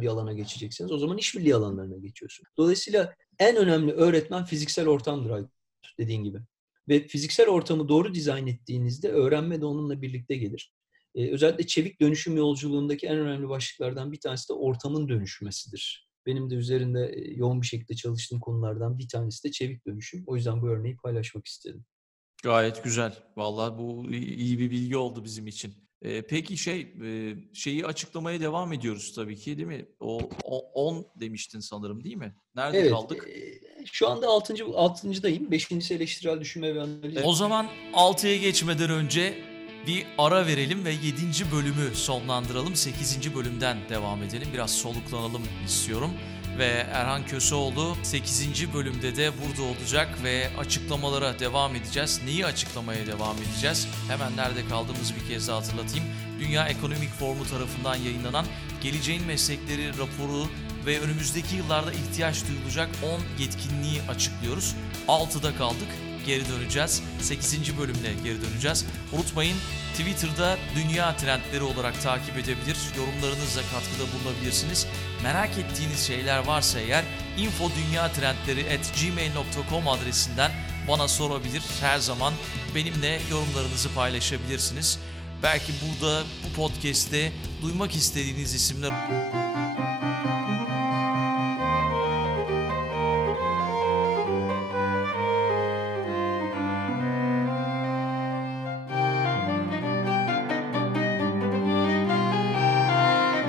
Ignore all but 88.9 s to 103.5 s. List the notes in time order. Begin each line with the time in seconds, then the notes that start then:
Already playing: D4 F5
88.90 G5
89.08 B2 G4 F5 G5
89.32 B2 F4 F5 G5
89.55 B2 D4 F5 G5
89.77 C3 C4 D#5 G5
90.00 C3 D4 D#5 G5
90.24 C3 C4 D#5 G5
90.46 C3 G#3 D#5 G5
90.59 A#3
90.67 C3 C4 D#5 G5
90.91 C3 D#5 G5
91.13 C3 D#5 G5
91.36 C3 D#5 G5
91.58 D#2 C5 D#5 G5
91.80 C5 D#5
91.92 A#4
92.01 D#2 D#5 G5
92.24 C5 D#5
92.37 G#4
92.47 D#2 G4 D#5 G5
92.69 C5 D#5
92.91 D#2 A#4 D#5 G5
93.13 C5 D#5
93.27 G#4
93.36 F2 C5 G#5
93.58 F5 C6
93.70 A#4
93.81 F2 C5 G#5
94.04 F5 C6
94.16 G#4
94.26 G2 G4 B4 G5
94.49 C5 D5 B5
94.70 G2 B4 G5
94.93 D5 B5
95.05 D5
95.15 G#2 A#4 C5 D#5
95.49 G#4
95.95 G4
96.06 G2 F4 C5 D#5
96.41 D#4
96.52 G2 D4 B4 F5
96.88 B3
96.99 C3 B3 C5 D#5
97.47 C4 C5 F5
97.84 D#5
98.32 D5
98.42 C5
98.66 F5
98.89 C3 D#3 G4 G5
99.25 F4 F5
99.36 G2 F3
99.47 D4 D5
99.70 D#4 D#5
99.82 B2 G3 D4 D5
100.05 G4 G5
100.27 D3 B3 F4 F5
100.49 D#4 D#5
100.73 B2 G3 D4 D5
100.95 D#4 D#5
101.18 G#2 D4 D5
101.41 B3 B4
101.52 C4 C5
101.61 G2 D4
101.65 D5
101.84 D#4
101.88 D#5
102.07 B2 F4 F5
102.32 G#4 G#5
102.54 C3 D#3 G4 G5
102.87 F4 F5
103.00 C4
103.33 D#4 D#5
103.44 B2 G3 D4 D5